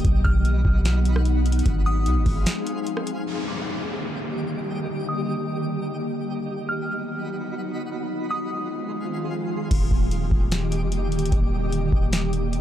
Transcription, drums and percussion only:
0.05 kick loud
0.05 closed hi-hat medium
0.25 kick loud
0.45 closed hi-hat medium
0.65 kick loud
0.85 snare loud
0.85 closed hi-hat medium
1.05 closed hi-hat medium
1.16 cross-stick loud
1.25 closed hi-hat medium
1.46 closed hi-hat medium
1.52 closed hi-hat medium
1.59 closed hi-hat medium
1.66 kick loud
1.66 closed hi-hat medium
2.06 closed hi-hat medium
2.26 kick medium
2.26 open hi-hat medium
2.46 snare loud
2.46 closed hi-hat medium
2.67 closed hi-hat medium
2.87 closed hi-hat medium
2.97 cross-stick loud
3.07 closed hi-hat medium
9.71 kick loud
9.71 closed hi-hat medium
9.71 crash medium
9.91 kick medium
10.11 closed hi-hat medium
10.31 kick medium
10.52 snare loud
10.52 closed hi-hat medium
10.72 closed hi-hat medium
10.92 closed hi-hat medium
11.12 closed hi-hat medium
11.19 closed hi-hat medium
11.25 closed hi-hat medium
11.32 kick loud
11.32 closed hi-hat medium
11.72 closed hi-hat medium
11.92 kick medium
12.13 snare loud
12.13 closed hi-hat medium
12.33 closed hi-hat medium
12.53 closed hi-hat medium

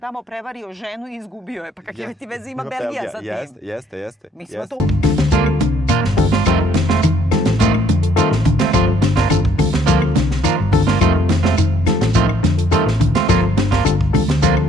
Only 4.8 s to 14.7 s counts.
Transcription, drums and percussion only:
4.89 kick medium
5.03 kick medium
5.03 snare soft
5.03 open hi-hat medium
5.03 high conga medium
5.03 low conga medium
5.03 claves medium
5.03 shekere soft
5.18 snare medium
5.18 closed hi-hat medium
5.31 kick medium
5.31 closed hi-hat medium
5.31 high conga medium
5.31 shekere medium
5.46 claves medium
5.60 closed hi-hat medium
5.60 high conga medium
5.60 shekere soft
5.89 closed hi-hat medium
5.89 low conga medium
5.89 claves medium
5.89 shekere medium
6.05 snare soft
6.18 kick medium
6.18 open hi-hat medium
6.18 low conga medium
6.18 shekere soft
6.32 snare medium
6.32 high conga medium
6.46 kick medium
6.46 closed hi-hat medium
6.46 claves medium
6.46 shekere medium
6.74 snare medium
6.74 closed hi-hat soft
6.74 high conga medium
6.74 shekere soft
6.89 snare medium
6.89 high conga medium
7.03 closed hi-hat medium
7.03 low conga medium
7.03 claves medium
7.03 shekere medium
7.31 snare soft
7.31 closed hi-hat soft
7.31 high conga medium
7.31 low conga medium
7.31 claves medium
7.31 shekere soft
7.45 snare medium
7.45 closed hi-hat soft
7.60 kick medium
7.60 closed hi-hat medium
7.60 high conga medium
7.60 shekere medium
7.74 claves medium
7.89 closed hi-hat medium
7.89 high conga medium
7.89 shekere soft
8.03 closed hi-hat soft
8.17 closed hi-hat medium
8.17 claves medium
8.17 shekere medium
8.32 snare soft
8.45 kick medium
8.45 closed hi-hat medium
8.45 low conga medium
8.45 shekere soft
8.59 snare medium
8.59 closed hi-hat medium
8.59 high conga medium
8.73 kick medium
8.73 closed hi-hat medium
8.73 claves medium
8.73 shekere medium
9.02 snare medium
9.02 closed hi-hat soft
9.02 high conga medium
9.02 shekere soft
9.17 kick medium
9.17 snare medium
9.17 closed hi-hat medium
9.30 closed hi-hat medium
9.30 low conga medium
9.30 claves medium
9.30 shekere medium
9.45 kick medium
9.59 kick medium
9.59 open hi-hat medium
9.59 high conga medium
9.59 low conga medium
9.59 claves medium
9.59 shekere soft
9.73 snare medium
9.73 closed hi-hat medium
9.87 kick medium
9.87 closed hi-hat medium
9.87 shekere medium
10.02 claves medium
10.16 snare soft
10.16 closed hi-hat medium
10.16 high conga medium
10.16 shekere soft
10.31 snare soft
10.44 closed hi-hat medium
10.44 claves medium
10.44 shekere medium
10.72 kick medium
10.72 open hi-hat medium
10.72 low conga medium
10.72 shekere soft
10.87 snare medium
10.87 high conga medium
11.01 kick medium
11.01 closed hi-hat medium
11.01 claves medium
11.01 shekere medium
11.29 snare medium
11.29 closed hi-hat soft
11.29 high conga medium
11.29 shekere soft
11.44 snare medium
11.44 high conga medium
11.58 closed hi-hat medium
11.58 claves medium
11.58 shekere medium
11.87 snare soft
11.87 closed hi-hat soft
11.87 high conga medium
11.87 low conga medium
11.87 claves medium
11.87 shekere soft
12.01 snare medium
12.01 closed hi-hat soft
12.14 kick medium
12.14 closed hi-hat medium
12.14 shekere medium
12.29 claves medium
12.44 snare soft
12.44 closed hi-hat soft
12.44 high conga medium
12.44 shekere soft
12.59 closed hi-hat medium
12.72 closed hi-hat medium
12.72 low conga medium
12.72 claves medium
12.72 shekere medium
12.88 snare soft
13.01 kick medium
13.01 closed hi-hat soft
13.01 low conga medium
13.01 shekere soft
13.15 snare medium
13.15 closed hi-hat medium
13.15 high conga medium
13.29 kick medium
13.29 snare soft
13.29 closed hi-hat medium
13.29 claves medium
13.29 shekere medium
13.58 snare medium
13.58 closed hi-hat soft
13.58 high conga medium
13.58 shekere soft
13.72 kick medium
13.72 snare medium
13.72 closed hi-hat soft
13.86 closed hi-hat medium
13.86 claves medium
13.86 shekere medium
14.01 kick medium
14.14 kick medium
14.14 open hi-hat medium
14.14 high conga medium
14.14 low conga medium
14.14 claves medium
14.14 shekere soft
14.29 snare medium
14.29 closed hi-hat medium
14.42 kick medium
14.42 closed hi-hat medium
14.42 shekere medium
14.57 claves medium

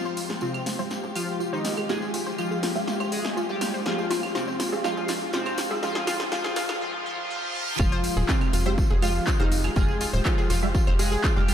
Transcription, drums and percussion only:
0.05 tambourine soft
0.17 open hi-hat loud
0.17 tambourine medium
0.30 snare soft
0.30 tambourine soft
0.41 tambourine soft
0.54 tambourine soft
0.54 claves soft
0.66 snare soft
0.66 open hi-hat loud
0.66 tambourine medium
0.79 tambourine soft
0.90 snare medium
0.90 tambourine medium
1.03 tambourine soft
1.16 open hi-hat loud
1.16 tambourine medium
1.16 claves medium
1.29 tambourine soft
1.40 tambourine medium
1.54 tambourine soft
1.65 snare medium
1.65 open hi-hat loud
1.65 tambourine medium
1.77 tambourine soft
1.77 claves soft
1.89 snare medium
1.89 tambourine medium
2.02 tambourine soft
2.14 open hi-hat loud
2.14 tambourine medium
2.26 tambourine soft
2.38 tambourine medium
2.38 claves soft
2.52 tambourine soft
2.63 snare medium
2.63 open hi-hat loud
2.63 tambourine medium
2.76 tambourine soft
2.88 snare medium
2.88 tambourine medium
3.00 tambourine soft
3.00 claves medium
3.12 open hi-hat loud
3.12 tambourine loud
3.25 snare medium
3.25 tambourine soft
3.37 tambourine medium
3.49 tambourine soft
3.61 snare medium
3.61 open hi-hat loud
3.61 tambourine medium
3.61 claves soft
3.75 tambourine soft
3.86 snare medium
3.86 tambourine medium
3.98 tambourine soft
4.11 snare medium
4.11 open hi-hat loud
4.11 tambourine medium
4.23 tambourine soft
4.23 claves soft
4.35 snare medium
4.35 tambourine medium
4.47 tambourine soft
4.60 snare medium
4.60 open hi-hat loud
4.60 tambourine loud
4.72 tambourine soft
4.84 snare medium
4.84 tambourine medium
4.84 claves soft
4.97 tambourine soft
5.08 snare medium
5.08 open hi-hat loud
5.08 tambourine loud
5.33 snare medium
5.33 tambourine medium
5.45 tambourine soft
5.45 claves medium
5.58 snare medium
5.58 open hi-hat loud
5.58 tambourine medium
5.71 tambourine soft
5.83 snare medium
5.83 tambourine medium
5.95 snare medium
5.95 tambourine soft
6.07 snare medium
6.07 open hi-hat loud
6.07 tambourine loud
6.07 claves medium
6.19 snare medium
6.19 tambourine soft
6.32 snare medium
6.32 tambourine soft
6.44 snare medium
6.44 tambourine soft
6.56 snare loud
6.56 open hi-hat loud
6.56 tambourine medium
6.69 snare medium
6.69 tambourine soft
6.69 claves medium
7.79 kick loud
7.79 tambourine soft
7.79 claves medium
7.92 tambourine soft
8.04 open hi-hat loud
8.04 tambourine loud
8.17 tambourine soft
8.29 kick loud
8.29 clap loud
8.29 tambourine medium
8.41 tambourine soft
8.41 claves medium
8.53 open hi-hat loud
8.53 tambourine loud
8.65 tambourine soft
8.78 kick loud
8.78 tambourine medium
8.90 tambourine soft
9.02 open hi-hat loud
9.02 tambourine loud
9.02 claves medium
9.15 tambourine soft
9.27 kick loud
9.27 clap loud
9.27 tambourine medium
9.40 tambourine soft
9.52 open hi-hat loud
9.52 tambourine medium
9.64 tambourine soft
9.64 claves medium
9.76 kick loud
9.76 tambourine soft
9.88 tambourine soft
10.01 open hi-hat loud
10.01 tambourine loud
10.14 tambourine soft
10.25 kick loud
10.25 clap loud
10.25 tambourine medium
10.25 claves medium
10.38 tambourine soft
10.50 open hi-hat loud
10.50 tambourine medium
10.62 tambourine soft
10.75 kick loud
10.75 tambourine medium
10.87 tambourine soft
10.87 claves medium
10.99 open hi-hat loud
10.99 tambourine loud
11.12 tambourine soft
11.24 kick loud
11.24 clap loud
11.24 tambourine medium
11.37 tambourine soft
11.48 open hi-hat loud
11.48 tambourine loud
11.48 claves medium

